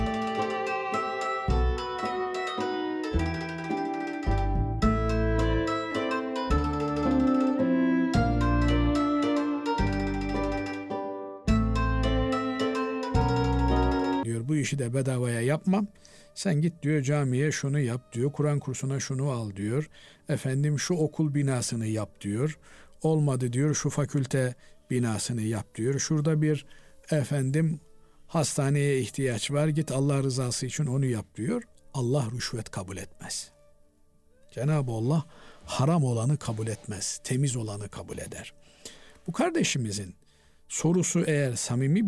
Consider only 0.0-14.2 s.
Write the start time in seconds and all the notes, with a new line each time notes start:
Already playing: A3 G4
0.06 D5
0.14 D5
0.22 D5
0.27 D5
0.35 G4 A4 D5
0.39 C5 D5
0.50 D5
0.67 C5
0.92 G4 A4 C5 E5
1.21 E5
1.48 B1 B3 F#4 A4
1.78 B4
1.99 E5
2.03 F#4 B4 D#5
2.34 E5
2.47 D#5
2.57 D#4 F#4 B4 D#5
3.04 A4
3.13 E2 E3 E4
3.19 G4
3.26 G4
3.34 G4
3.41 G4
3.49 G4
3.58 G4
3.64 G4
3.69 D4 E4 G4
3.77 G4
3.85 G4
3.94 G4
4.00 G4
4.07 G4
4.13 G4
4.23 D4 G4
4.27 G1 E4
4.31 G4
4.38 G4
4.55 A1
4.82 A1 A3 E4 E5
5.09 C5
5.38 E4 A4 C5 D5
5.67 E5
5.94 C4 E4 A4 C5 D5
6.11 C5
6.36 B4
6.50 D2 D3 D4 A4
6.58 A4
6.64 A4
6.73 A4
6.80 A4
6.88 A4
6.96 A4
7.03 C4 D4 F4 A4
7.11 A4
7.20 A4
7.27 A4
7.34 A4
7.40 A4
7.47 A4
7.59 F3 C4 D4 E4
8.14 A#1 A#3 D4 F5
8.41 C5
8.62 E5
8.68 F4 A#4 D5
8.95 E5
9.22 F4 A#4 D5
9.36 C5
9.66 A#4
9.78 G1 G3 D4 G4
9.87 G4
9.93 G4
10.00 G4
10.07 G4
10.14 G4
10.21 G4
10.29 G4
10.34 G4 B4 D5
10.43 G4
10.52 G4
10.57 G4
10.66 G4
10.73 G4
10.90 G4 B4 D5
11.47 A1 A3 C4 E5
11.75 C5
12.03 A4 C5 D5 E5
12.32 E5
12.60 A4 C5 D5 E5
12.75 C5
13.03 B4
13.14 B1 B3 C#4 A#4
13.21 A#4
13.28 A#4
13.36 A#4
13.44 A#4
13.53 A#4
13.59 A#4
13.68 F#4 A#4 B4 D#5
13.76 A#4
13.82 A#4
13.91 A#4
13.99 A#4
14.04 A#4
14.13 A#4